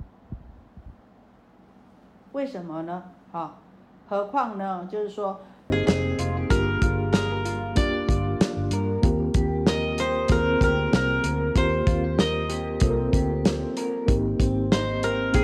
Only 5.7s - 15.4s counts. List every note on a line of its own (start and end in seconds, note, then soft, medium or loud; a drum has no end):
5.70 5.81 G1 medium
5.70 6.51 G#3 medium
5.70 6.49 A#3 medium
5.70 5.86 C4 medium
5.70 6.53 C4 medium
5.70 6.53 D#4 medium
5.70 6.58 D#4 medium
5.70 6.19 G4 medium
5.70 6.52 G4 medium
5.70 5.87 G#4 medium
5.70 6.50 A#4 medium
5.70 6.34 C5 medium
5.87 6.13 F1 medium
5.87 6.58 C4 medium
5.87 7.84 G#4 medium
5.87 snare loud
5.87 closed hi-hat medium
6.18 6.44 F1 medium
6.18 6.37 F4 medium
6.18 closed hi-hat medium
6.37 6.58 G4 medium
6.49 6.76 G1 medium
6.49 10.01 G3 medium
6.49 7.35 A#3 medium
6.49 7.36 D4 medium
6.49 7.36 F4 medium
6.49 7.36 G4 medium
6.49 7.12 A#4 medium
6.49 kick medium
6.49 closed hi-hat medium
6.82 7.77 G1 medium
6.82 7.44 F4 medium
6.82 kick medium
6.82 closed hi-hat medium
7.13 7.32 G#4 medium
7.13 8.97 A#4 medium
7.13 snare loud
7.13 closed hi-hat medium
7.32 8.72 A#4 medium
7.45 8.08 F4 medium
7.45 closed hi-hat medium
7.75 8.02 F1 medium
7.75 8.61 A#3 medium
7.75 8.61 D4 medium
7.75 8.40 D4 medium
7.75 8.62 F4 medium
7.75 8.62 G4 medium
7.75 9.37 D5 medium
7.75 kick medium
7.75 closed hi-hat medium
8.08 8.34 G1 medium
8.08 9.10 F4 medium
8.08 kick medium
8.08 closed hi-hat medium
8.40 9.10 D4 medium
8.40 muted fingered electric bass stroke soft
8.40 snare loud
8.40 closed hi-hat medium
8.56 8.68 G1 medium
8.71 8.96 G2 medium
8.71 9.67 A#4 medium
8.71 closed hi-hat medium
9.02 9.28 D#2 medium
9.02 9.87 A#3 medium
9.02 9.88 C4 medium
9.02 9.88 F4 medium
9.02 9.89 G4 medium
9.02 kick loud
9.02 closed hi-hat medium
9.34 10.25 D#2 medium
9.34 9.98 G4 medium
9.34 kick medium
9.34 closed hi-hat medium
9.67 11.23 A#4 medium
9.67 11.23 D#5 medium
9.67 snare loud
9.67 closed hi-hat medium
9.98 10.61 G4 medium
9.98 11.57 C5 medium
9.98 closed hi-hat medium
10.28 10.55 D#2 medium
10.28 11.14 A#3 medium
10.28 11.14 C4 medium
10.28 10.92 C4 medium
10.28 11.15 F4 medium
10.28 10.37 G#4 medium
10.28 10.63 A#4 medium
10.28 kick medium
10.28 closed hi-hat medium
10.37 11.18 A#4 medium
10.61 10.86 D2 medium
10.61 11.87 G4 medium
10.61 10.95 A#4 medium
10.61 kick medium
10.61 closed hi-hat medium
10.92 11.18 C2 medium
10.92 12.82 C4 medium
10.92 12.79 A#4 medium
10.92 snare loud
10.92 closed hi-hat medium
11.24 11.49 D2 medium
11.24 12.17 A#4 medium
11.24 closed hi-hat medium
11.55 11.81 D#2 medium
11.55 12.41 A#3 medium
11.55 12.41 C4 medium
11.55 12.41 F4 medium
11.55 12.42 G4 medium
11.55 13.29 C5 medium
11.55 kick medium
11.55 closed hi-hat medium
11.87 12.78 D#2 medium
11.87 12.04 F4 medium
11.87 kick medium
11.87 closed hi-hat medium
12.04 12.48 G4 soft
12.18 13.76 A#4 medium
12.18 13.74 D#5 medium
12.18 snare loud
12.18 closed hi-hat medium
12.49 13.14 G4 medium
12.49 closed hi-hat medium
12.80 13.07 C2 medium
12.80 13.67 A#3 medium
12.80 13.67 C4 medium
12.80 13.45 C4 medium
12.80 13.68 F4 medium
12.80 12.90 A4 medium
12.80 kick medium
12.80 closed hi-hat medium
12.90 13.71 A#4 medium
13.13 13.64 D2 medium
13.13 14.72 G4 medium
13.13 kick medium
13.13 closed hi-hat medium
13.45 14.39 C4 medium
13.45 snare loud
13.45 closed hi-hat medium
13.77 14.15 A#4 medium
13.77 closed hi-hat medium
14.06 14.33 G#1 loud
14.06 14.92 A#3 medium
14.06 14.93 C4 medium
14.06 14.93 D#4 medium
14.06 14.94 G4 medium
14.06 kick loud
14.06 closed hi-hat medium
14.39 15.30 G#1 medium
14.39 15.02 C4 medium
14.39 kick medium
14.39 closed hi-hat medium
14.72 15.44 D#4 medium
14.72 15.44 C5 medium
14.72 snare loud
14.72 closed hi-hat medium
15.03 15.44 C4 medium
15.03 15.44 A#4 medium
15.03 closed hi-hat medium
15.33 15.44 A#1 medium
15.33 15.44 A#3 medium
15.33 15.44 C4 medium
15.33 15.44 D#4 medium
15.33 15.44 G#4 medium
15.33 15.44 G5 medium
15.33 kick medium
15.33 closed hi-hat medium